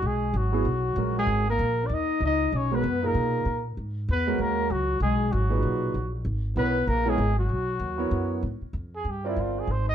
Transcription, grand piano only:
0.52 F#3 B3 E4 G#4
0.96 G#3 C#4 F#4 A#4
2.71 G#3 C#4 F#4 A#4
3.02 A#2 D#4 G#4 A#4
4.27 G#3 C#4 F#4 A#4
5.49 A#2 D#4 G#4 B4
6.57 B3 E4 A#4 C#5
7.06 B3 E4 A#4 C#5
7.98 B3 E4 A#4 C#5
9.24 C4 F4 A#4 D5

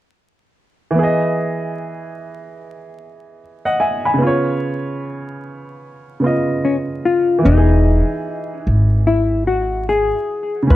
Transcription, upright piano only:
0.91 E3
0.95 B3
0.99 G#4
1.03 D#5
3.65 D#5 F#5
3.80 E5 G#5
4.05 G#5 B5
4.14 C#3
4.18 B3
4.22 F4
4.27 C#5
6.20 C#3 B3
6.24 F4 D#5
7.39 E3
7.43 B3
7.47 D#5
7.51 G4
7.58 G#4
10.62 C#3
10.67 C#4 F4

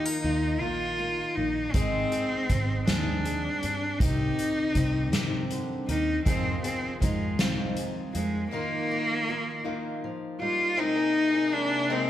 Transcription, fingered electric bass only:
0.24 D#2
0.62 A#1
1.37 A#1
1.75 G#1
2.49 G#1
2.88 D#2
3.64 G2
4.00 C2
4.75 C2
5.14 G2
5.88 D#2
6.26 F2
7.02 F2
7.39 C2
8.15 F2

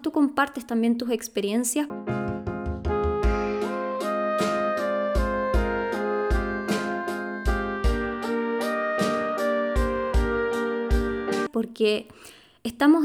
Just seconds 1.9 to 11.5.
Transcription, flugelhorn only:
Already playing: C5
2.89 G#4
3.66 C5
4.03 D#5
4.79 D5
5.18 C5
5.57 A#4
5.95 G#4
6.34 G4
6.71 F4
7.48 G4
8.24 A#4
8.63 D#5
9.39 D5
9.76 C5
10.13 A#4
10.92 G4
11.32 G4

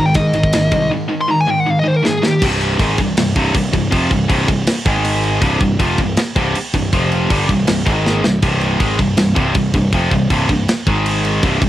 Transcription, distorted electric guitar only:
Already playing: G#2 D#3
0.15 G#2 D#3
0.34 G#2 D#3
0.54 G#2 D#3
0.71 G#2 D#3
0.91 G#2 D#3
1.08 G#2 D#3
1.28 G#2 D#3
1.47 G#2 D#3
1.66 G#2 D#3
1.84 G#2 D#3
2.04 G#2 D#3
2.23 G#2 D#3
2.42 C2 G2 C3
2.80 G#2 D#3 G#3
2.99 C2 G2
3.18 C2 G2
3.37 C2 G2 C3
3.55 C2 G2
3.73 C2 G2
3.91 F2 C3 F3
4.10 C2 G2
4.28 C2 G2 C3
4.49 C2 G2
4.86 G#2 D#3 G#3
5.42 C2 G2 C3
5.61 C2 G2
5.79 F2 C3 F3
5.99 C2 G2
6.18 muted distorted electric guitar stroke
6.36 C2 G2 C3
6.55 muted distorted electric guitar stroke
6.74 C2 G2
6.93 F2 C3 F3
7.31 G2 D3 G3
7.49 C2 G2
7.67 C2 G2
7.86 G#2 D#3 G#3
8.24 C2 G2
8.43 C2 G2 C3
8.79 G#2 D#3 G#3
8.99 C2 G2
9.17 C2 G2
9.35 C2 G2 C3
9.56 C2 G2
9.75 C2 G2
9.94 F2 C3 F3
10.13 C2 G2
10.30 C2 G2 C3
10.49 C2 G2
10.87 G#2 D#3 G#3
11.43 C2 G2 C3
11.62 C2 G2

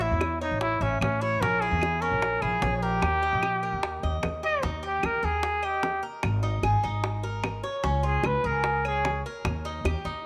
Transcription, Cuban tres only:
0.00 E5
0.41 C#5
0.81 E5
1.21 E4
1.42 C#4
1.62 E4
2.02 C#4
2.42 E4
2.62 C#5
2.82 A#4
3.23 D#5
3.63 A#4
4.03 D#5
4.43 G4
4.63 D#4
4.83 G4
5.23 A#4
5.63 D#5
6.03 A#4
6.43 D#4
6.63 G#4
6.84 D#4
7.23 A#4
7.63 C#5
7.83 C#4
8.03 F4
8.44 G#4
8.85 C#5
9.26 A#4
9.65 D#4
9.86 G4
10.05 D#4

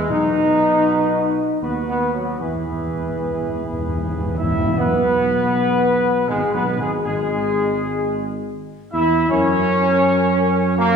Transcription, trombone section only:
0.10 D#4
1.62 B3
1.89 B3
2.14 F#3
2.41 E3
4.38 E4
4.77 B3
6.29 G#3
6.54 B3
6.79 G#3
7.05 G#3
8.93 E4
9.30 C#4
10.79 A#3

